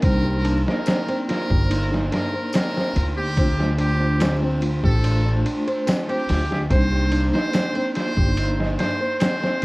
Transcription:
0.02 C2 A#3 C4 D4 D#4 A#4, kick, ride
0.07 C5
0.25 G3
0.45 D4, ride
0.66 A#3 D#4 A#4 D5, snare
0.71 C5
0.86 C4, snare, ride, tambourine
1.08 C4, ride
1.28 F4 A#4, snare, ride
1.50 G1 G4, kick
1.70 D#4, ride
1.92 D#4, snare
2.12 D4 A#4, snare, ride
2.33 C5
2.53 C4 A#4, snare, ride, tambourine
2.76 C4, snare
2.95 D2 F4, ride
3.17 G4
3.37 A3 C4 D4 F4 C5, kick, ride
3.59 G3, snare
3.78 D4 G4, ride
4.00 A3 D4 F4
4.04 C5
4.20 C4, snare, ride, tambourine
4.42 C4
4.62 F4, ride
4.83 A1 G4 A4, kick
5.04 D4, ride
5.25 D4
5.45 D4, ride
5.67 C5, ride
5.87 C4, snare, ride, tambourine
6.09 C4 G4, ride
6.29 D2 F4, snare, open hi-hat
6.51 G4, snare
6.70 C2 A#3 C4 D4 D#4 C5, kick, ride
6.92 G3
7.12 D4, ride
7.32 A#3 D#4 C5 D5, snare
7.37 C5
7.54 C4, snare, ride, tambourine
7.75 C4, ride
7.95 F4 C5, snare, ride
8.17 G1 G4, kick
8.37 D#4, ride
8.59 D#4, snare
8.79 D4 C5, snare, ride
9.01 C5
9.19 C4 C5, snare, ride, tambourine
9.43 C4, snare

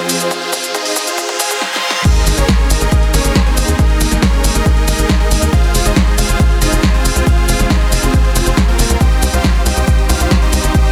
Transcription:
Already playing: F2 F3 C4 G#4 C5, riser
0.00 C4 F4 G#4 C5
0.09 open hi-hat, shaker
0.20 closed hi-hat, shaker
0.31 F4 G#4 C5 F5, kick, closed hi-hat, shaker
0.42 closed hi-hat
0.53 kick, open hi-hat, shaker
0.64 closed hi-hat, shaker
0.75 D#4 G#4 C5 D#5, kick, closed hi-hat, shaker
0.85 open hi-hat
0.96 kick, open hi-hat, shaker
1.07 F4 G#4 C5 F5, closed hi-hat, shaker
1.18 kick, closed hi-hat, reverse cymbal, shaker
1.29 kick, closed hi-hat
1.40 G#4 C5 F5 G#5, kick, open hi-hat, shaker
1.51 kick, closed hi-hat, shaker
1.61 snare
1.72 C5 F5 G#5 C6, snare
1.91 snare
2.05 G#3 A#3 D#4 G#4 A#4 D#5, kick, closed hi-hat, crash, sub drop, shaker
2.16 closed hi-hat
2.27 G#1, open hi-hat, shaker
2.38 G#1 C#4 G#4 A#4 C#5, closed hi-hat, shaker
2.49 kick, snare, closed hi-hat, shaker
2.59 closed hi-hat
2.70 G#1 D#4 G#4 A#4 D#5, open hi-hat, shaker
2.81 G#1, closed hi-hat, shaker
2.92 kick, closed hi-hat, shaker
3.03 closed hi-hat
3.14 G#1 C#4 G#4 A#4 C#5, open hi-hat, shaker
3.25 G#1, closed hi-hat, shaker
3.35 kick, snare, closed hi-hat, shaker
3.46 C4 D#4 G#4 C5, closed hi-hat
3.57 G#1, open hi-hat, shaker
3.68 D#2, closed hi-hat, shaker
3.79 D#4 G#4 A#4 D#5, kick, closed hi-hat, shaker
3.90 closed hi-hat
4.01 G#1, open hi-hat, shaker
4.12 G#1, snare, closed hi-hat, shaker
4.22 C#4 G#4 A#4 C#5, kick, snare, closed hi-hat, shaker
4.33 closed hi-hat
4.44 G#1, open hi-hat, shaker
4.55 G#1 D#4 G#4 A#4 D#5, closed hi-hat, shaker
4.66 kick, closed hi-hat, shaker
4.77 closed hi-hat
4.88 G#1 D#4 G#4 A#4 D#5, open hi-hat, shaker
4.99 G#1, closed hi-hat, shaker
5.09 kick, snare, closed hi-hat, shaker
5.20 D#4 G#4 A#4 D#5, closed hi-hat
5.31 G#1, open hi-hat, shaker
5.42 D#2, closed hi-hat, shaker
5.53 C4 F4 G#4 C5 F5, kick, closed hi-hat, shaker
5.64 closed hi-hat
5.75 F1, open hi-hat, shaker
5.85 F1 D#4 G#4 C5 D#5, closed hi-hat, shaker
5.96 kick, snare, closed hi-hat, shaker
6.07 closed hi-hat
6.18 F1 F4 G#4 C5 F5, open hi-hat, shaker
6.29 F1, closed hi-hat, shaker
6.40 kick, closed hi-hat, shaker
6.51 closed hi-hat
6.61 F1 D#4 G#4 C5 D#5, open hi-hat, shaker
6.72 F1, closed hi-hat, shaker
6.83 kick, snare, closed hi-hat, shaker
6.94 C4 F4 G#4 C5, closed hi-hat
7.05 F1, open hi-hat, shaker
7.16 C2, closed hi-hat, shaker
7.27 F4 G#4 C5 F5, kick, closed hi-hat, shaker
7.38 closed hi-hat
7.49 F1, open hi-hat, shaker
7.59 F1, snare, closed hi-hat, shaker
7.70 D#4 G#4 C5 D#5, kick, snare, closed hi-hat, shaker
7.81 closed hi-hat
7.92 F1, open hi-hat, shaker
8.03 F1 C4 F4 G#4 C5, closed hi-hat, shaker
8.14 kick, closed hi-hat, shaker
8.25 closed hi-hat
8.36 F1 C4 F4 G#4 C5, open hi-hat, shaker
8.46 F1, closed hi-hat, shaker
8.57 kick, snare, closed hi-hat, shaker
8.68 A#3 C4 F4 A#4, closed hi-hat
8.79 F1, open hi-hat, shaker
8.90 C2, shaker
9.01 G3 D#4 G4 C5 D#5 G5, kick, closed hi-hat, shaker
9.12 closed hi-hat
9.22 C2, open hi-hat, shaker
9.33 C2 F4 G4 C5 F5, closed hi-hat, shaker
9.44 kick, snare, closed hi-hat, shaker
9.55 closed hi-hat
9.66 C2 G4 C5 D#5 G5, open hi-hat, shaker
9.77 C2, closed hi-hat, shaker
9.88 kick, closed hi-hat, shaker
9.99 closed hi-hat
10.09 C2 F4 G4 C5 F5, open hi-hat, shaker
10.20 C2, closed hi-hat, shaker
10.31 kick, snare, closed hi-hat, shaker
10.42 D#4 G4 C5 D#5, closed hi-hat
10.53 C2, open hi-hat, shaker
10.64 G1, closed hi-hat, shaker
10.74 G4 C5 D#5 G5, kick, closed hi-hat, shaker
10.86 closed hi-hat

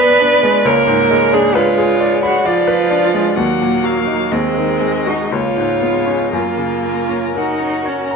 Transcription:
Already playing: B1 F#2 G#3 B3 D4 G#4 B4 D5 B5
0.00 B4
0.20 D4
0.43 G#3
0.65 C#2 A#3 A#4 C#5
0.87 G#2
1.10 G#3
1.33 D4 G#4
1.54 G#3 F4 B4 C#5
1.78 G#4
2.00 D5
2.23 F#4 B5
2.45 F3 F4 D5
2.67 B4
2.91 D4
3.14 G#3
3.36 D#2 F#3 A#3 F#5
3.61 A#2
3.84 F#3 F5
4.07 D#4
4.32 D#2 G#3 C4 D#5
4.56 D#3
4.81 G#3
5.07 D#4 F#4
5.32 C#2 A#3 F4 C#5
5.57 G#2
5.81 G#3 B3
6.06 C#4
6.33 F#2 A#3 F4 A#4
6.58 C#3
6.84 A#3
7.09 C#4
7.35 D#4 F#4 A#4
7.60 C#4
7.85 C#4 C#5
8.11 A#5

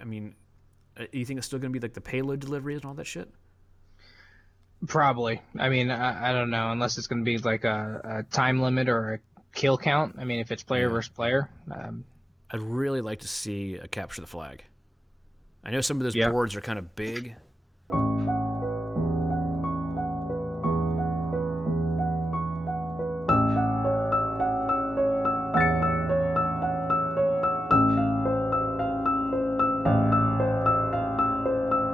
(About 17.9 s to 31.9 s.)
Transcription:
17.92 A1 C#6
18.27 F#5
18.62 B4
18.96 E2
19.30 F#5
19.64 C#6
19.97 F#5
20.30 B4
20.63 E2 C#6
20.98 F#5
21.33 B4
21.66 E2
21.99 F#5
22.33 C#6
22.67 F#5
22.99 B4
23.28 A1 E6
23.56 F#5
23.84 C#5
24.12 E6
24.40 F#5
24.69 E6
24.97 C#5
25.25 E6
25.54 E2 F#5 E6 A6
25.61 C#7
25.82 E6
26.09 C#5
26.36 E6
26.62 F#5
26.90 E6
27.17 C#5
27.43 E6
27.71 A1 E6
27.97 F5
28.25 C5
28.52 E6
28.79 F5
29.06 E6
29.33 C5
29.59 E6
29.85 A1 F5
30.12 E6
30.40 C5
30.66 E6
30.93 F5
31.19 E6
31.46 C5
31.71 E6

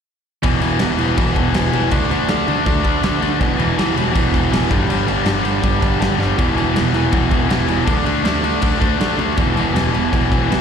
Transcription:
0.43 E1 E2 B2 E3, kick, crash
0.60 E1 E2 B2 E3, crash
0.79 E1 E2 B2 E3, snare, crash
0.98 E1 E2 B2 E3, crash
1.17 E1 E2 B2 E3, kick, crash
1.35 E1 E2 B2 E3, kick, crash
1.53 E1 E2 B2 E3, snare, crash
1.72 E1 E2 B2 E3, crash
1.91 D2 D3 A3 D4, kick, crash
2.10 D2 D3 A3 D4, crash
2.28 D2 D3 A3 D4, snare, crash
2.47 D2 D3 A3 D4, crash
2.65 D2 D3 A3 D4, kick, crash
2.83 D2 D3 A3 D4, kick, crash
3.02 D2 D3 A3 D4, snare, crash
3.20 D2 D3 A3 D4, crash
3.39 E1 E2 B2 E3, kick, crash
3.56 E1 E2 B2 E3, crash
3.76 E1 E2 B2 E3, snare, crash
3.95 E1 E2 B2 E3, crash
4.12 E1 E2 B2 E3, kick, crash
4.32 E1 E2 B2 E3, kick, crash
4.50 E1 E2 B2 E3, snare, crash
4.70 G1 G2 D3 G3, kick, crash
4.88 G1 G2 D3 G3, crash
5.06 G1 G2 D3 G3, crash
5.24 G1 G2 D3 G3, snare, crash
5.44 G1 G2 D3 G3, crash
5.61 G1 G2 D3 G3, kick, crash
5.81 G1 G2 D3 G3, kick, crash
6.00 G1 G2 D3 G3, snare, crash
6.18 G1 G2 D3 G3, snare
6.37 E1 E2 B2 E3, kick, crash
6.55 E1 E2 B2 E3, crash
6.74 E1 E2 B2 E3, snare, crash
6.93 E1 E2 B2 E3, crash
7.11 E1 E2 B2 E3, kick, crash
7.30 E1 E2 B2 E3, kick, crash
7.48 E1 E2 B2 E3, snare, crash
7.67 E1 E2 B2 E3, crash
7.85 D2 D3 A3 D4, kick, crash
8.05 D2 D3 A3 D4, crash
8.23 D2 D3 A3 D4, snare, crash
8.42 D2 D3 A3 D4, crash
8.60 D2 D3 A3 D4, kick, crash
8.78 D2 D3 A3 D4, kick, crash
8.97 D2 D3 A3 D4, snare, crash
9.16 D2 D3 A3 D4, crash
9.35 E1 E2 B2 E3, kick, crash
9.55 E1 E2 B2 E3, crash
9.73 E1 E2 B2 E3, crash
9.77 E2, snare
9.91 E1 E2 B2 E3, crash
10.10 E1 E2 B2 E3, kick, crash
10.28 E1 E2 B2 E3, kick
10.33 crash
10.46 E1 E2 B2 E3
10.52 snare, crash

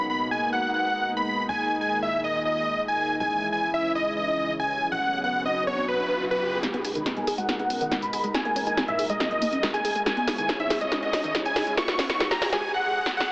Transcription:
Already playing: G#1 B2 G#3 A#3 D#4
0.10 B5
0.31 G#5
0.53 F#5
0.74 F#5
1.17 B5
1.49 D#2 A#2 D#3 G#5
1.81 G#5
2.02 E5
2.24 D#5
2.45 D#5
2.88 G#5
3.20 C#2 C#3 E3 G#3 E4 G#5, riser
3.52 G#5
3.74 E5
3.95 D#5
4.17 D#5
4.60 G#5
4.92 B1 F#3 B3 F#4 F#5
5.24 F#5
5.45 D#5
5.67 C#5
5.88 B4
6.31 B4
6.63 B2 G#3 D#4 A#4, snare, closed hi-hat, tambourine, riser
6.74 B3, closed hi-hat
6.85 G#4, open hi-hat, tambourine
6.95 D#3 B5, closed hi-hat, tambourine
7.06 G#3, snare, closed hi-hat, tambourine
7.17 G#2 G#5, closed hi-hat
7.27 G#4, open hi-hat, tambourine
7.38 G#3 F#5, closed hi-hat, tambourine
7.49 G#3, snare, closed hi-hat, tambourine
7.59 B3 F#5, closed hi-hat
7.70 C#4, open hi-hat, tambourine
7.81 D#3, closed hi-hat, tambourine
7.92 G#3, snare, closed hi-hat, tambourine
8.02 G#2 B5, closed hi-hat, tambourine
8.13 G#4, open hi-hat, tambourine
8.24 G#3, closed hi-hat, tambourine
8.34 A#2 G#3 A#3 G#5, snare, closed hi-hat, tambourine
8.45 A#3, closed hi-hat
8.56 C#4, open hi-hat, tambourine
8.67 D#4 G#5, closed hi-hat, tambourine
8.77 G#3, snare, closed hi-hat, tambourine
8.88 G#2 E5, closed hi-hat
8.99 G#4, open hi-hat, tambourine
9.10 G#3 D#5, closed hi-hat, tambourine
9.20 A#3, snare, closed hi-hat, tambourine
9.31 G#3 D#5, closed hi-hat
9.42 A#3, open hi-hat, tambourine
9.52 C#4, closed hi-hat, tambourine
9.63 G#3, snare, closed hi-hat, tambourine
9.74 G#4 G#5, closed hi-hat, tambourine
9.85 G#4, open hi-hat, tambourine
9.95 G#3, closed hi-hat, tambourine
10.06 C#3 G#3 E4 C#5 G#5, snare, closed hi-hat, tambourine
10.17 B3, closed hi-hat
10.28 G#4, snare, open hi-hat, tambourine
10.38 D#3 G#5, closed hi-hat, tambourine
10.49 G#3, snare, closed hi-hat, tambourine
10.60 G#2 E5, closed hi-hat
10.70 G#4, snare, open hi-hat, tambourine
10.81 G#3 D#5, closed hi-hat, tambourine
10.92 G#3, snare, closed hi-hat, tambourine
11.03 B3 D#5, closed hi-hat
11.13 C#4, snare, open hi-hat, tambourine
11.24 D#3, closed hi-hat, tambourine
11.35 G#3, snare, closed hi-hat, tambourine
11.45 G#2 G#5, closed hi-hat, tambourine
11.56 G#4, snare, open hi-hat, tambourine
11.67 G#3, closed hi-hat, tambourine
11.77 A#3 B3 F#4 C#6, snare, closed hi-hat, tambourine
11.88 B3, snare, closed hi-hat
11.99 C#4, snare, open hi-hat, tambourine
12.10 D#4 C#6, snare, closed hi-hat, tambourine
12.20 G#3, snare, closed hi-hat, tambourine
12.31 G#2 A#5, snare, closed hi-hat, tambourine
12.42 G#4, snare, open hi-hat, tambourine
12.53 G#3 G#5, snare, closed hi-hat, tambourine
12.63 swell
12.74 F#5
13.06 snare
13.17 F#5, snare

